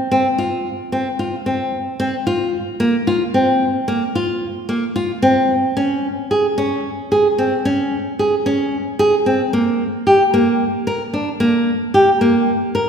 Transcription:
0.12 C4
0.38 F4
0.92 C4
1.19 F4
1.46 C4
2.00 C4
2.27 F4
2.80 A#3
3.07 F4
3.34 C4
3.88 A#3
4.15 F4
4.69 A#3
4.96 F4
5.22 C4
5.77 C#4
6.31 G#4
6.58 C#4
7.12 G#4
7.38 C4
7.65 C#4
8.19 G#4
8.46 C#4
8.99 G#4
9.26 C4
9.53 A#3
10.07 G4
10.34 A#3
10.87 A#4
11.13 D4
11.40 A#3
11.94 G4
12.21 A#3
12.75 A#4

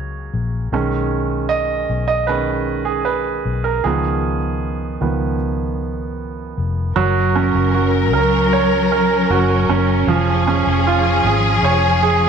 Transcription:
Already playing: C#2 C#5
0.34 A#1
0.72 B1 D#3 G#3 C#4
1.49 D#5
1.90 B1
2.08 D#5
2.27 D#3 G#3 C#4 B4
2.85 G#4
3.05 B4
3.45 B1
3.64 A#4
3.84 C#2 D#3 F3 B3 G#4
5.01 C#2 D#3 F3 B3
6.58 F1
6.95 F#1 F#3 C#4 A#4
7.36 C#4
7.55 F#1
7.75 F#4
8.13 C#2 A#4
8.53 C#5
8.92 A#4
9.30 F#1 F#4
9.69 F#1 C#4
10.07 F1 F3 G#4
10.47 C#4
10.67 F1
10.87 F4
11.25 G#1 G#4
11.63 F1 C#5
12.03 G#4

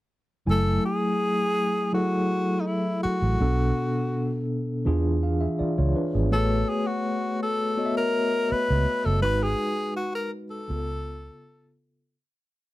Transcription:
0.46 F#1 F#3 A3 E4 G#5
0.50 A4
0.85 G#4
1.93 F#3 E4 F#4 G#4 A4
2.60 D#4
2.67 E4
3.03 F#4, muted fingered electric bass stroke
3.22 A1
3.40 B1 B2 B3 D4 A4
4.85 E2 E3 D4 F4 G#4
5.23 G#4 F5
5.41 G#4 E5
5.59 F4 D5, muted fingered electric bass stroke
5.78 C#2 F4 C#5
5.96 D4 B4
6.15 G#1 B3 G#4
6.31 A1 A3 F#4 A4 B4 C#5
6.69 G#4
6.87 F#4
7.43 A4
7.77 B3 F#4 C#5 D#5
7.86 E5
7.97 A#4
8.51 B4, muted fingered electric bass stroke
8.70 C#2
9.05 F#1 A4
9.21 G#1 G#3 D#4 F#4 B4
9.43 G#4
9.96 F#4
10.15 A#4
10.51 A4
10.68 C#2 C#3 B3 F4 G#4
10.76 A4

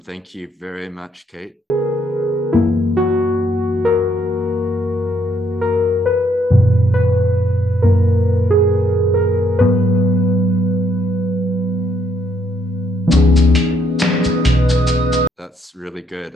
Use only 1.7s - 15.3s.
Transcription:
Already playing: C#3 E3 B3 G#4 A#4 B4
2.53 F#2 E3 A#3 E4
2.97 F#4
3.85 A#4
5.61 A#4
6.06 B4
6.50 F#2 A#2 D#3
6.94 B4
7.82 F#2 D#3 A#3 A#4
8.51 G#4
9.14 A#4
9.59 G#2 F#3 B3 B4
13.07 E3 B3 B4 D#5 D#6
13.11 C#2 C#4 D#4, shaker
13.16 G#4
13.36 shaker
13.55 closed hi-hat, shaker
13.99 finger snap, snare, shaker
14.24 muted fingered electric bass stroke, shaker
14.45 B1, closed hi-hat, shaker
14.69 shaker
14.87 shaker
15.13 shaker

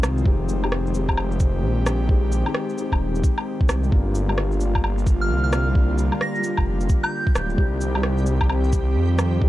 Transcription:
Already playing: D#3 G#3 C4 D#4 F4 G4
0.02 C2, cross-stick, cabasa, low woodblock, shaker
0.18 shaker
0.23 F1 G#3 C4 D#4 G4, kick
0.49 cabasa, shaker
0.61 G#3 C4 D#4 G4, low woodblock
0.72 cross-stick
0.87 shaker
0.91 G#3 C4, cabasa, shaker
0.96 D#4 G4
1.09 kick, low woodblock
1.17 low woodblock
1.31 shaker
1.40 kick, cabasa, shaker
1.62 A#1
1.86 cross-stick, cabasa, low woodblock, shaker
2.07 G#3 C4 D#4 G4, kick
2.32 cabasa, shaker
2.44 G#3 C4 D#4 G4, low woodblock
2.54 cross-stick
2.69 shaker
2.73 G#3 C4
2.78 D#4 G4, cabasa, shaker
2.92 D#1, kick, low woodblock
3.15 cabasa, shaker
3.24 kick, cabasa, shaker
3.38 low woodblock
3.61 kick
3.69 C2, cross-stick, cabasa, low woodblock, shaker
3.84 shaker
3.91 G1 D3 G3 A#3 D4 F4 G4, kick
4.15 cabasa, shaker
4.28 G3 A#3 D4, low woodblock
4.32 F4
4.38 cross-stick
4.52 shaker
4.57 G3 A#3, cabasa, shaker
4.63 D4 F4
4.75 kick, low woodblock
4.84 low woodblock
4.98 shaker
5.07 kick, cabasa, shaker
5.21 F6
5.29 C2
5.44 F6
5.53 cross-stick, cabasa, low woodblock, shaker
5.73 G3 A#3 D4, kick
5.77 F4
5.98 cabasa, shaker
6.10 G3 A#3 D4 F4, low woodblock
6.21 A#6, cross-stick
6.35 shaker
6.39 G3 A#3
6.44 D4 F4, cabasa, shaker
6.57 F1, kick, low woodblock
6.81 cabasa, shaker
6.89 kick, cabasa, shaker
7.03 G6, low woodblock
7.27 kick
7.35 D1, cross-stick, cabasa, low woodblock, shaker
7.50 shaker
7.56 C2 D#3 G3 C4 D#4 G4, kick
7.81 cabasa, shaker
7.94 G3 C4 D#4, low woodblock
7.98 G4
8.03 cross-stick
8.18 shaker
8.23 G3 C4, cabasa, shaker
8.28 D#4 G4
8.41 kick, low woodblock
8.50 low woodblock
8.64 shaker
8.73 kick, cabasa, shaker
8.96 F2
9.19 cross-stick, cabasa, low woodblock, shaker
9.40 G3 C4 D#4 G4, kick

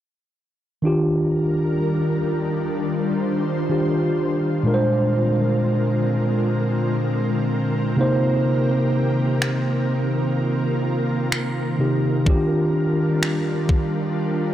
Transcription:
0.82 D#3 G3 D4 F4 A#4
0.86 G4
2.74 C5
3.69 D#3 D4 F4 G4
4.63 A#2 D3 G#3 C4 D4 A#4
4.67 A#4
4.74 C5
7.97 C3 D#3 A#3 D#4 G4
8.01 C5
9.42 finger snap
9.88 F4
11.32 finger snap
11.79 C3 A#3 D#4 G4
12.25 D#3 G3 D4 F4, kick
12.29 G4
13.23 finger snap
13.69 kick
14.16 C5

